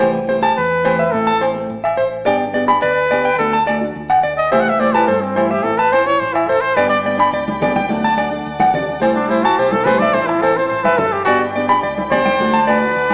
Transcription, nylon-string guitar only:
0.00 E3 A3 G4, muted nylon-string guitar stroke
0.27 E3 A3 C4 G4
0.42 A3 C4 G4
0.83 E3 A3 C4 G4
1.12 E3 A3 C4
1.40 E3 A3 C4
1.54 A3 C4
2.25 B3 D4 G4
2.53 B3 D4 G4
2.68 D4 G4
3.10 B3 D4 G4
3.39 A3 D4 F#4
3.67 A3 D4 F#4
3.81 D4 F#4
4.51 E3 A3 E4 G4
4.79 E3 A3 E4 G4
4.92 A3 E4 G4
5.35 E3 A3 E4 G4
5.62 E3 C4 E4
5.92 E3 C4 E4
6.06 E4
6.76 G3 B3 D4
7.04 G3 B3 D4
7.18 B3 D4
7.60 G3 B3 D4
7.88 F#3 A3 D4
8.17 F#3 A3 D4
8.31 A3 D4
9.00 G3 A3 E4
9.28 G3 A3 E4
9.43 A3 E4
9.86 G3 A3 E4
10.15 E3 C4 E4
10.42 E3 C4 E4
10.56 C4 E4
11.26 B3 D4 G4
11.56 B3 D4 G4
11.69 D4 G4
12.11 B3 D4 G4
12.40 A3 D4 F#4
12.67 A3 D4 F#4
12.83 D4 F#4

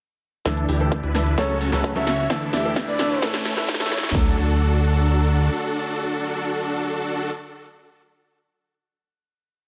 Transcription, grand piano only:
0.45 E3 A3 D4 A4
0.79 E3 A3 D4 A4
1.14 E3 A3 D4 A4
1.37 C#3 F#3 A3 C#4 A4
1.72 C#3 F#3 A3 C#4 A4
1.95 C#3 F#3 A3 C#4 A4
2.29 E3 A3 D4 A4
2.64 E3 A3 D4 A4
2.99 A2 E3 A3 D4 A4
3.22 A2 E3 A3 C#4 A4
3.57 A2 E3 A3 C#4 A4
3.80 A2 E3 A3 C#4 A4
4.13 F#3 A3 D4 A4

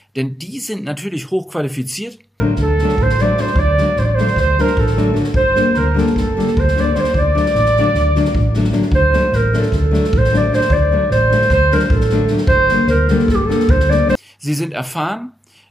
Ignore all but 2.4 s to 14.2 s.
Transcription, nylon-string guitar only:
2.40 D3 F#3 A3 D4
2.82 D3 F#3 A3 D4
3.21 D3 F#3 A3 D4
3.38 D3 F#3 A3 D4
3.78 D3 F#3 A3 D4
4.18 D3 F#3 A3 D4
4.59 D3 F#3 A3 D4
4.97 D3 F#3 A3 D4
5.14 D3 F#3 A3 D4
5.56 D3 G3 A#3 D4
5.94 D3 G3 A#3 D4
6.37 D3 G3 A#3 D4
6.76 D3 G3 A#3 D4
6.95 D3 G3 A#3 D4
7.35 D3 F#3 A3 D4
7.78 D3 F#3 A3 D4
8.16 D3 F#3 A3 D4
8.55 D3 F#3 A3 D4
8.71 D3 F#3 A3 D4
9.13 D3 F#3 A3 D4
9.53 D3 F#3 A3 D4
9.91 D3 F#3 A3 D4
10.32 D3 F#3 A3 D4
10.52 D3 F#3 A3 D4
10.92 D3 F#3 A3 D4
11.30 D3 F#3 A3 D4
11.71 D3 F#3 A3 D4
12.12 D3 F#3 A3 D4
12.30 D3 F#3 A3 D4
12.70 D3 G3 A#3 D4
13.10 D3 G3 A#3 D4
13.48 D3 G3 A#3 D4
13.88 D3 G3 A#3 D4
14.08 D3 G3 A#3 D4

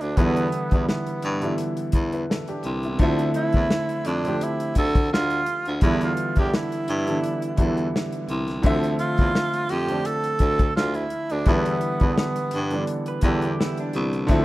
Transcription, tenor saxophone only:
0.01 D4
0.17 B3
0.88 B3
3.36 E4
4.07 D4
4.44 E4
4.79 A4
5.14 F4
5.85 E4
6.04 F4
6.39 G4
6.55 E4
9.00 F4
9.70 G4
10.06 A4
10.76 F4
10.95 E4
11.32 D4
11.48 B3
12.19 B3

